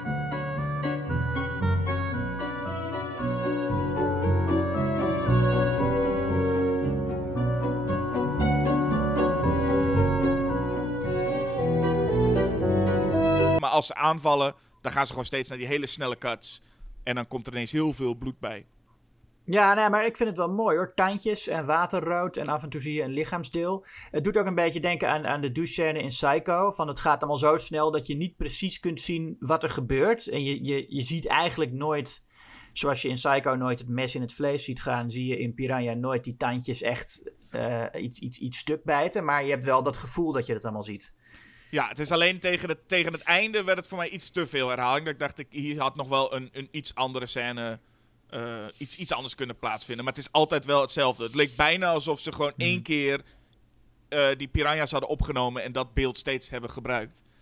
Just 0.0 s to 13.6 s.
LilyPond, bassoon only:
\new Staff \with { instrumentName = "Bassoon" } { \clef bass \time 2/4 \key b \minor \tempo 4 = 115 r2 | r2 | r2 | fis2~ |
fis2 | fis4 g4 | fis2~ | fis2 |
fis2 | g8 r8 fis4~ | fis4 cis'4 | \key e \minor b4 a8 g8 |
fis4 e'4 | }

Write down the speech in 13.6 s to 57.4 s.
Maar als ze aanvallen, dan gaan ze gewoon steeds naar die hele snelle cuts. En dan komt er ineens heel veel bloed bij. Ja, nee, maar ik vind het wel mooi hoor. Tandjes en waterrood en af en toe zie je een lichaamsdeel. Het doet ook een beetje denken aan, aan de douche-scène in Psycho. Van het gaat allemaal zo snel dat je niet precies kunt zien wat er gebeurt. En je, je, je ziet eigenlijk nooit, zoals je in Psycho nooit het mes in het vlees ziet gaan, zie je in Piranha nooit die tandjes echt uh, iets, iets, iets stuk bijten. Maar je hebt wel dat gevoel dat je het allemaal ziet. Ja, het is alleen tegen het, tegen het einde werd het voor mij iets te veel herhaling. Dat ik dacht, ik, hier had nog wel een, een iets andere scène uh, iets, iets anders kunnen plaatsvinden. Maar het is altijd wel hetzelfde. Het leek bijna alsof ze gewoon één keer uh, die piranha's hadden opgenomen en dat beeld steeds hebben gebruikt.